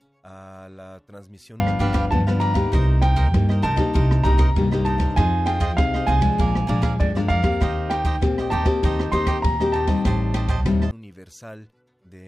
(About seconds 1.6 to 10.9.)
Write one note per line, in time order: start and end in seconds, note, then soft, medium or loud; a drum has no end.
1.60 1.77 G1 medium
1.60 2.09 G2 soft
1.60 1.75 F3 medium
1.60 1.76 B3 medium
1.60 1.76 D4 medium
1.60 1.78 D4 medium
1.60 1.79 G4 medium
1.60 1.79 B4 medium
1.60 1.80 F5 medium
1.60 2.08 F5 medium
1.67 cross-stick medium
1.79 2.13 G1 medium
1.79 2.07 F3 medium
1.79 2.07 B3 medium
1.79 1.92 D4 medium
1.79 2.07 D4 medium
1.79 1.93 G4 medium
1.79 1.93 B4 medium
1.79 1.93 F5 medium
1.79 ride soft
1.93 2.04 D4 medium
1.93 2.04 G4 medium
1.93 2.04 B4 medium
1.93 2.05 F5 medium
1.93 kick medium
1.93 cross-stick medium
1.93 ride soft
2.11 2.64 G2 medium
2.11 2.70 D3 medium
2.11 2.21 F3 medium
2.11 2.21 B3 medium
2.11 2.22 D4 medium
2.11 2.18 A5 medium
2.11 kick medium
2.11 ride soft
2.27 2.53 F3 medium
2.27 2.53 B3 medium
2.27 2.54 D4 medium
2.27 2.40 G4 soft
2.27 2.40 B4 soft
2.27 2.41 F5 soft
2.27 cross-stick medium
2.40 2.55 D4 medium
2.40 2.55 G4 soft
2.40 2.54 B4 medium
2.40 2.53 F5 medium
2.40 3.04 A#5 medium
2.40 ride soft
2.54 3.13 A#3 medium
2.54 3.13 D#4 medium
2.54 3.13 G4 medium
2.54 2.71 G4 soft
2.54 2.71 B4 soft
2.54 2.70 F5 soft
2.54 kick medium
2.54 cross-stick medium
2.54 ride soft
2.72 3.34 C2 medium
2.72 3.31 C3 soft
2.72 3.01 D#4 medium
2.72 3.01 A#4 medium
2.72 3.02 C5 medium
2.72 3.03 D#5 medium
2.72 kick medium
2.72 cross-stick medium
2.72 ride soft
3.02 3.15 D#4 soft
3.02 3.15 A#4 soft
3.02 3.16 C5 soft
3.02 3.16 D#5 medium
3.02 3.66 G5 medium
3.02 cross-stick medium
3.02 ride soft
3.16 3.26 D#4 medium
3.16 3.27 A#4 medium
3.16 3.27 C5 medium
3.16 3.27 D#5 medium
3.16 kick medium
3.16 ride soft
3.34 3.92 G2 soft
3.34 3.60 G2 medium
3.34 3.63 A#3 medium
3.34 3.63 D#4 soft
3.34 3.63 G4 medium
3.34 kick medium
3.34 cross-stick medium
3.34 ride soft
3.49 3.62 A#4 soft
3.49 3.63 C5 soft
3.49 3.63 D#5 soft
3.49 cross-stick medium
3.62 3.77 C2 medium
3.62 3.78 D#4 medium
3.62 3.77 A#4 medium
3.62 3.76 C5 medium
3.62 3.75 D#5 medium
3.62 4.27 A5 medium
3.62 ride soft
3.76 4.20 A#3 medium
3.76 4.20 D#4 medium
3.76 4.20 G4 medium
3.76 3.93 A#4 soft
3.76 3.93 C5 soft
3.76 3.92 D#5 soft
3.76 kick medium
3.76 cross-stick medium
3.76 ride soft
3.94 4.21 C2 medium
3.94 4.53 C3 soft
3.94 4.22 D#4 medium
3.94 4.24 A#4 medium
3.94 4.24 C5 medium
3.94 4.25 D#5 medium
3.94 kick medium
3.94 ride medium
4.11 cross-stick medium
4.24 4.51 C2 medium
4.24 4.43 A#3 soft
4.24 4.37 D#4 medium
4.24 4.43 D#4 medium
4.24 4.44 G4 medium
4.24 4.37 A#4 medium
4.24 4.38 C5 medium
4.24 4.38 D#5 medium
4.24 4.88 A#5 medium
4.24 ride soft
4.38 4.48 D#4 medium
4.38 4.49 A#4 medium
4.38 4.49 C5 medium
4.38 4.49 D#5 medium
4.38 kick medium
4.38 cross-stick medium
4.38 ride soft
4.56 5.08 C2 medium
4.56 5.14 G2 medium
4.56 4.67 A#3 soft
4.56 4.67 D#4 medium
4.56 4.67 G4 medium
4.56 kick medium
4.56 ride soft
4.71 5.13 A#3 medium
4.71 5.13 D#4 medium
4.71 5.13 G4 medium
4.71 4.85 A#4 soft
4.71 4.86 C5 soft
4.71 4.85 D#5 soft
4.71 cross-stick medium
4.85 5.00 D#4 soft
4.85 4.99 A#4 soft
4.85 4.98 C5 soft
4.85 4.97 D#5 medium
4.85 5.14 A5 medium
4.85 ride soft
4.98 5.15 A#4 soft
4.98 5.15 C5 soft
4.98 5.14 D#5 soft
4.98 kick medium
4.98 cross-stick medium
4.98 ride soft
5.16 5.78 F2 medium
5.16 5.75 F3 medium
5.16 5.57 C4 soft
5.16 5.57 D#4 medium
5.16 5.45 F4 medium
5.16 5.45 G#4 medium
5.16 5.57 G#4 medium
5.16 5.46 C5 medium
5.16 5.47 D#5 medium
5.16 5.48 G#5 medium
5.16 kick medium
5.16 cross-stick medium
5.16 ride soft
5.46 5.59 F4 soft
5.46 5.59 G#4 medium
5.46 5.60 C5 soft
5.46 5.60 D#5 medium
5.46 5.78 G5 medium
5.46 cross-stick medium
5.46 ride soft
5.60 5.71 F4 medium
5.60 5.71 G#4 medium
5.60 5.71 C5 medium
5.60 5.71 D#5 medium
5.60 kick medium
5.60 ride soft
5.77 6.04 C2 medium
5.77 6.36 C3 soft
5.77 6.04 C4 medium
5.77 6.04 D#4 soft
5.77 6.04 G#4 medium
5.77 6.09 F5 medium
5.77 kick medium
5.77 cross-stick medium
5.77 ride soft
5.94 6.07 G#4 soft
5.94 6.07 C5 soft
5.94 6.08 D#5 soft
5.94 cross-stick medium
6.07 6.21 C2 medium
6.07 6.19 C4 soft
6.07 6.19 D#4 soft
6.07 6.22 F4 medium
6.07 6.22 G#4 medium
6.07 6.19 G#4 soft
6.07 6.21 C5 medium
6.07 6.20 D#5 medium
6.07 6.95 G#5 medium
6.07 ride soft
6.21 6.63 F3 medium
6.21 6.64 G#3 medium
6.21 6.64 D4 medium
6.21 6.37 G#4 soft
6.21 6.37 C5 soft
6.21 6.37 D#5 soft
6.21 kick medium
6.21 cross-stick medium
6.21 ride soft
6.38 6.65 A#1 medium
6.38 6.97 A#2 soft
6.38 6.66 G#4 medium
6.38 6.67 A#4 medium
6.38 6.68 D5 medium
6.38 6.68 F5 medium
6.38 kick medium
6.38 ride soft
6.55 cross-stick medium
6.67 6.99 A#1 medium
6.67 6.95 F3 medium
6.67 6.95 G#3 soft
6.67 6.95 D4 medium
6.67 6.81 G#4 medium
6.67 6.81 A#4 medium
6.67 6.82 D5 medium
6.67 6.81 F5 medium
6.67 ride soft
6.82 6.92 G#4 medium
6.82 6.93 A#4 medium
6.82 6.93 D5 medium
6.82 6.93 F5 medium
6.82 kick medium
6.82 cross-stick medium
6.82 ride soft
7.00 7.58 F2 medium
7.00 7.28 G2 medium
7.00 7.10 F3 soft
7.00 7.11 G#3 medium
7.00 7.11 D4 medium
7.00 7.07 D5 medium
7.00 kick medium
7.00 ride soft
7.15 7.41 F3 medium
7.15 7.42 G#3 medium
7.15 7.42 D4 medium
7.15 7.28 A#4 soft
7.15 7.29 D5 soft
7.15 7.29 F5 soft
7.15 cross-stick medium
7.28 7.58 F2 medium
7.28 7.44 G#4 medium
7.28 7.44 A#4 medium
7.28 7.41 D5 soft
7.28 7.92 F5 medium
7.28 7.43 F5 medium
7.28 ride soft
7.42 8.00 A#3 medium
7.42 8.01 C4 medium
7.42 8.01 G4 medium
7.42 7.60 A#4 soft
7.42 7.58 D5 soft
7.42 7.59 F5 soft
7.42 kick medium
7.42 cross-stick medium
7.42 ride soft
7.60 8.22 D#2 medium
7.60 8.19 D#3 medium
7.60 7.89 D#4 medium
7.60 7.90 G4 medium
7.60 7.91 C5 medium
7.60 7.91 D#5 medium
7.60 kick medium
7.60 cross-stick medium
7.60 ride soft
7.90 8.03 D#4 soft
7.90 8.04 G4 soft
7.90 8.04 C5 soft
7.90 8.05 D#5 soft
7.90 8.54 G5 medium
7.90 cross-stick medium
7.90 ride soft
8.04 8.15 D#4 medium
8.04 8.15 G4 medium
8.04 8.15 C5 medium
8.04 8.15 D#5 medium
8.04 kick medium
8.04 ride soft
8.21 8.48 A#1 medium
8.21 8.80 A#2 soft
8.21 8.63 A#3 soft
8.21 8.63 C4 medium
8.21 8.63 G4 medium
8.21 kick medium
8.21 cross-stick medium
8.21 ride soft
8.38 8.51 G4 soft
8.38 8.52 C5 soft
8.38 8.52 D#5 soft
8.38 cross-stick medium
8.50 8.65 D#2 medium
8.50 8.66 D#4 medium
8.50 8.66 G4 medium
8.50 8.65 C5 medium
8.50 8.64 D#5 medium
8.50 9.08 A5 medium
8.50 ride soft
8.65 9.07 A#3 medium
8.65 9.08 C4 medium
8.65 9.08 G4 medium
8.65 8.82 G4 soft
8.65 8.81 C5 soft
8.65 8.81 D#5 soft
8.65 kick medium
8.65 cross-stick medium
8.65 ride soft
8.83 9.09 D#2 medium
8.83 9.41 D#3 medium
8.83 9.11 D#4 medium
8.83 9.12 G4 medium
8.83 9.12 C5 medium
8.83 9.13 D#5 medium
8.83 kick medium
8.83 ride soft
8.99 cross-stick medium
9.12 9.39 D#2 medium
9.12 9.54 A#3 medium
9.12 9.54 C4 soft
9.12 9.26 D#4 medium
9.12 9.26 G4 medium
9.12 9.54 G4 medium
9.12 9.27 C5 medium
9.12 9.27 D#5 medium
9.12 9.41 C6 medium
9.12 ride soft
9.27 9.37 D#4 medium
9.27 9.37 G4 medium
9.27 9.37 C5 medium
9.27 9.38 D#5 medium
9.27 kick medium
9.27 cross-stick medium
9.27 ride soft
9.42 9.96 D#2 medium
9.42 10.02 A#2 medium
9.42 9.75 A#5 medium
9.42 kick medium
9.42 ride soft
9.60 9.86 A#3 medium
9.60 9.86 C4 medium
9.60 9.86 G4 medium
9.60 9.73 G4 soft
9.60 9.74 C5 soft
9.60 9.74 D#5 soft
9.60 cross-stick medium
9.72 9.88 D#4 soft
9.72 9.89 G4 soft
9.72 9.88 C5 soft
9.72 9.87 D#5 soft
9.72 10.91 A5 medium
9.72 ride soft
9.87 10.45 G3 soft
9.87 10.45 C4 soft
9.87 10.45 D#4 medium
9.87 10.04 G4 soft
9.87 10.04 C5 soft
9.87 10.03 D#5 soft
9.87 kick medium
9.87 cross-stick medium
9.87 ride soft
10.05 10.66 A1 medium
10.05 10.63 A2 medium
10.05 10.33 G4 medium
10.05 10.34 C5 medium
10.05 10.35 D#5 medium
10.05 10.35 A5 medium
10.05 kick medium
10.05 cross-stick medium
10.05 ride soft
10.34 10.48 G4 soft
10.34 10.48 C5 medium
10.34 10.49 D#5 soft
10.34 10.49 A5 soft
10.34 cross-stick medium
10.34 ride medium
10.48 10.59 G4 medium
10.48 10.59 C5 medium
10.48 10.59 D#5 medium
10.48 10.60 A5 medium
10.48 kick medium
10.48 ride soft
10.66 10.91 D#2 medium
10.66 10.91 A2 medium
10.66 10.84 G3 soft
10.66 10.84 C4 medium
10.66 10.85 D#4 soft
10.66 kick medium
10.66 cross-stick medium
10.66 ride soft
10.82 10.91 C5 soft
10.82 10.91 D#5 soft
10.82 10.91 A5 soft
10.82 cross-stick medium